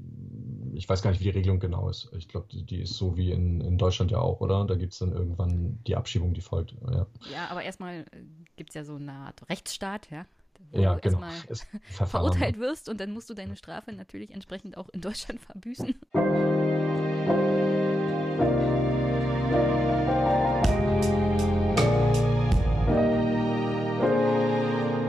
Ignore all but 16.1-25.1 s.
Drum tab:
HH |------|------|xxxxxx|------|
SD |------|------|---r--|------|
BD |------|------|o----o|------|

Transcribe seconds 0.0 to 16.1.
ich weiß gar nicht, wie die Regelung genau ist. Ich glaube, die, die, ist so wie in, in Deutschland ja auch, oder? Da gibt es dann irgendwann die Abschiebung, die folgt. Ja, ja aber erstmal gibt es ja so eine Art Rechtsstaat, ja wo ja, du genau. erstmal verurteilt wirst und dann musst du deine Strafe natürlich entsprechend auch in Deutschland verbüßen,